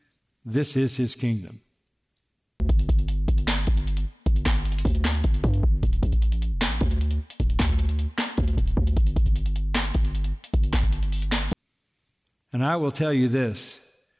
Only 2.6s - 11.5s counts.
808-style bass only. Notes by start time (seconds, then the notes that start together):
2.69 G1
2.89 G1
3.28 G1
3.67 G1
4.26 G1
4.46 G1
4.85 D2
5.24 G1
5.44 G2
5.63 G1
5.83 D1
6.03 A1
6.52 F1
6.66 A1
6.81 D2
7.40 D1
7.59 D2
8.38 D2
8.57 D1
8.77 D2
8.97 G1
9.16 G1
9.95 G1
10.54 G1
10.73 G1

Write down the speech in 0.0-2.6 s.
This is His kingdom.